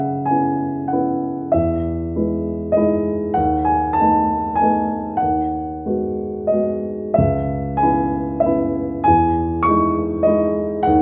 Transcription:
Already playing: C#3 E5 F#5
0.25 G#5
0.30 B3 C#4 E4
0.88 F#5
0.92 B3 C#4 E4
1.52 E2 E5
2.16 G#3 B3 E4
2.72 D#5
2.76 G#3 D#4 E4
3.34 D#2 F#5
3.65 G#5
3.93 A5
4.00 A3 B3 D#4
4.55 G#5
4.61 A3 B3 D#4
5.17 F#5
5.22 D#2
5.86 G#3 B3 F#4
6.47 D#5
6.51 G#3 B3 F#4
7.14 E5
7.18 C#2
7.77 G#5
7.83 B3 C#4 E4
8.40 E5
8.45 B3 C#4 E4
9.04 E2 G#5
9.63 C#6
9.68 G#3 D#4 E4
10.23 G#3 D#5
10.27 D#4 E4
10.83 F#5
10.87 D#2

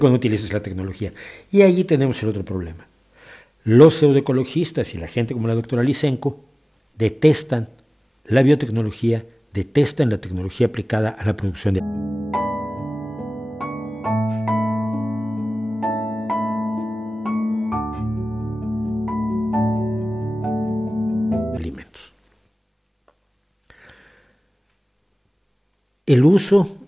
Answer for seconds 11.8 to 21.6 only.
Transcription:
Already playing: E2 D3 G#3 G#4 B4 D5 E5 G#5
11.94 D3
12.34 B3 D5 G#5 B5
12.77 D3
13.19 B3
13.61 D3 C#6
14.04 A2 E5 A5 C#6
14.48 A3 E5 B5
14.93 C#4
15.37 A3
15.83 E4 C#5 E5 A5
16.30 A3 E5 B5
16.77 E4
17.25 A3 C#6
17.72 D2 F#5 A5 D6
17.94 A2
18.17 F#3
18.39 D3
18.62 A3
18.85 F#3
19.07 A3 B5
19.30 F#3
19.53 A2 D5 F#5 A5
19.76 F#4
19.98 F#3
20.20 D3
20.42 A3 A4 D5 F#5
20.64 F#3
20.87 A3
21.09 F#3
21.31 E2 G4 B4 E5
21.52 B2

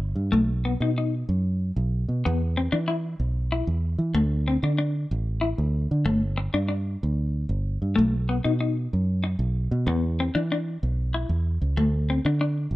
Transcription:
Already playing: G1
0.15 G2
0.32 B1 A3
0.65 B3
0.80 B2 D#4
0.98 D#4
1.29 F#2
1.76 B1
2.08 B2
2.25 E2 B3
2.57 C4
2.72 E3 D4
2.88 E4
3.20 B1
3.52 E4
3.67 E2
3.98 E3
4.14 D2 A3
4.48 C4
4.63 D3 D4
4.78 D4
5.11 A1
5.41 E4
5.58 D2
5.91 D3
6.05 G1 A3
6.38 muted clean electric guitar stroke
6.54 G2 D4
6.69 D4
7.03 D2
7.49 G1
7.82 G2
7.96 B1 A3
8.29 B3
8.44 B2 D#4
8.61 D#4
8.93 F#2
9.24 muted clean electric guitar stroke
9.39 B1
9.71 B2
9.87 E2 B3
10.20 C4
10.35 E3 D4
10.52 D4
10.83 B1
11.14 E4
11.29 E2
11.61 C#2
11.77 D2 A3
12.10 C4
12.25 D3 D4
12.41 D4
12.71 A1

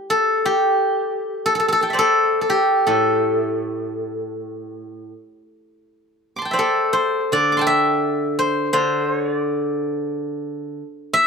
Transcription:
Already playing: G4
0.10 A4
0.46 G4
1.46 A4
1.55 A4
1.60 A4
1.68 A4
1.72 A4
1.81 A4 G5 A5
1.90 D5 E5
1.94 C5
1.99 A4
2.41 A4
2.50 G4
2.87 A2 A4
6.36 C6 D6
6.42 G5 A5
6.51 C5 D5 E5
6.59 A4
6.93 C5
7.32 D3 D5
7.52 D6
7.57 A5 C6
7.61 G5
7.67 E5
8.39 C5
8.73 D3 C5
9.10 C#5
9.33 D5
11.13 E5

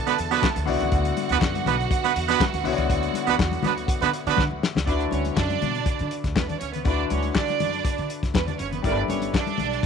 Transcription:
Already playing: D3 B3 E4 F#4 A4 D5 A5
0.06 B3 D4 F#4 B4, closed hi-hat, muted conga
0.18 E2, closed hi-hat
0.31 B3 D4 F#4 B4, snare, closed hi-hat
0.42 kick, snare, clap, high conga
0.56 D2, closed hi-hat, muted conga
0.66 C2 D3 B3 E4 F#4 D5 F#5, open hi-hat
0.80 C#2, closed hi-hat, low conga
0.92 D2, kick, closed hi-hat
1.05 closed hi-hat, muted conga
1.17 closed hi-hat, high conga
1.29 D2 B3 D4 F#4 B4, closed hi-hat
1.42 F#2, kick, snare, clap, muted conga
1.55 closed hi-hat, high conga
1.66 B1 B3 D4 F#4 B4, closed hi-hat, high conga, low conga
1.80 closed hi-hat
1.91 kick, closed hi-hat, muted conga
2.04 B3 D4 F#4 B4, closed hi-hat, muted conga
2.16 E2, closed hi-hat
2.28 B3 D4 F#4 B4, snare, closed hi-hat
2.40 kick, snare, clap, high conga
2.53 D2, closed hi-hat, muted conga
2.64 C2 D3 B3 E4 F#4 C#5, open hi-hat
2.73 D5
2.78 C#2, closed hi-hat, low conga
2.90 D2, kick, closed hi-hat
3.03 closed hi-hat, muted conga
3.14 closed hi-hat, high conga
3.27 D2 B3 D4 F#4 B4, closed hi-hat
3.39 E2, kick, snare, clap, muted conga
3.51 closed hi-hat, muted conga, high conga
3.63 D2 B3 D4 F#4 B4, closed hi-hat, high conga, low conga
3.77 closed hi-hat
3.88 kick, closed hi-hat, muted conga
4.01 D3 B3 D4 F#4 B4, closed hi-hat, muted conga
4.13 closed hi-hat
4.26 D3 B3 D4 F#4 B4, closed hi-hat
4.37 D3, kick, snare, muted conga, high conga
4.51 D2, muted conga
4.63 snare
4.75 C#2, snare, low conga
4.86 D2 D3 D4 E4 F#4 B4 D5, kick, closed hi-hat
5.00 closed hi-hat
5.11 D2 C#4 C#5, closed hi-hat, high conga
5.25 closed hi-hat, high conga
5.36 F#2 D4 D5, kick, snare, clap, muted conga
5.50 closed hi-hat, muted conga, high conga
5.62 B2, closed hi-hat, high conga, low conga
5.75 closed hi-hat
5.86 muted upright bass stroke, kick, closed hi-hat
5.99 D3, closed hi-hat, muted conga
6.11 closed hi-hat
6.24 D2, kick, snare, closed hi-hat
6.36 E2 B3 B4, kick, snare, clap, high conga
6.48 D4 D5, closed hi-hat, low conga
6.60 C#2 C#4 C#5, closed hi-hat
6.74 B3 B4, closed hi-hat, low conga
6.84 D2 D3 D4 E4 F#4 B4 D5, kick, closed hi-hat
7.10 D2 C#4 C#5, closed hi-hat, high conga
7.23 closed hi-hat, high conga
7.35 D4 D5, kick, snare, clap, muted conga
7.48 closed hi-hat, high conga
7.60 F#2, closed hi-hat, high conga, low conga
7.73 closed hi-hat
7.85 kick, closed hi-hat, muted conga
7.98 D3, closed hi-hat
8.10 closed hi-hat
8.23 D2, kick, snare, closed hi-hat
8.34 E2 B3 B4, kick, snare, clap, muted conga, high conga
8.48 D4 D5, closed hi-hat, muted conga, low conga
8.59 F#1 C#4 C#5, closed hi-hat
8.72 B3 B4, closed hi-hat, low conga
8.82 G1 G3 D4 E4 A4 A#4 D5, kick, closed hi-hat
8.92 B4
8.98 muted conga
9.08 G1 C#4 C#5, closed hi-hat, high conga
9.22 closed hi-hat, high conga
9.34 D4 D5, kick, snare, clap, muted conga
9.47 closed hi-hat, muted conga, high conga
9.58 B1, closed hi-hat, high conga, low conga
9.73 closed hi-hat

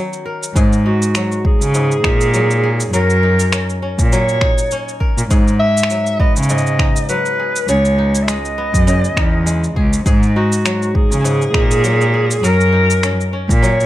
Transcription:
Already playing: D#3 F#3 B3 C#4 D#4
0.13 shaker
0.26 A#4
0.43 shaker
0.55 G#2 G#4, kick, shaker
0.73 shaker
0.86 D#4 F#4
1.02 shaker
1.15 F#3, finger snap, shaker
1.32 shaker
1.45 G#4, kick
1.61 C#3, shaker
1.74 G#2, shaker
1.92 shaker
2.04 A#2 D#4, finger snap, kick
2.21 shaker
2.34 F#3, shaker
2.51 shaker
2.64 G#4
2.80 shaker
2.92 F#2 F#3 A#4, shaker
3.10 shaker
3.23 D#4
3.40 shaker
3.52 C#4, finger snap, shaker
3.70 shaker
3.82 C#4
3.99 A#2, kick, shaker
4.13 F#3 C#5, shaker
4.29 shaker
4.41 D#4, finger snap, kick
4.58 shaker
4.71 C#4, shaker
4.89 shaker
5.00 A#4, kick
5.17 A#2, shaker
5.31 G#2 G#4, kick, shaker
5.48 shaker
5.60 E5
5.77 shaker
5.83 finger snap
5.90 F#3, shaker
6.07 shaker
6.20 B3 D#5, kick
6.36 C#3, shaker
6.43 shaker
6.49 G#2 D#5, shaker
6.58 shaker
6.67 shaker
6.79 D#4, finger snap, kick
6.96 shaker
7.09 F#3 B4, shaker
7.26 shaker
7.39 G#4
7.56 shaker
7.68 C#2 C#3 G#4 C#5, shaker
7.85 shaker
7.98 D#4
8.15 shaker
8.23 E5
8.28 G#3 D#5, finger snap, shaker
8.45 shaker
8.58 B3
8.74 F#2, kick, shaker
8.87 C#3, shaker
9.04 shaker
9.17 E2 D#4, finger snap, kick
9.46 G#3, shaker
9.64 shaker
9.76 C#2 G#4, kick
9.93 shaker
10.06 G#2 G#4, kick, shaker
10.23 shaker
10.36 D#4 F#4
10.52 shaker
10.65 F#3, finger snap, shaker
10.82 shaker
10.95 G#4, kick
11.11 C#3, shaker
11.24 G#2, shaker
11.42 shaker
11.54 A#2 D#4, finger snap, kick
11.71 shaker
11.84 F#3, shaker
12.01 shaker
12.14 G#4
12.31 shaker
12.43 F#2 F#3 A#4, shaker
12.61 shaker
12.72 D#4
12.90 shaker
13.03 C#4, finger snap, shaker
13.21 shaker
13.33 C#4
13.49 A#2, kick, shaker
13.62 F#3 C#5, shaker
13.80 shaker

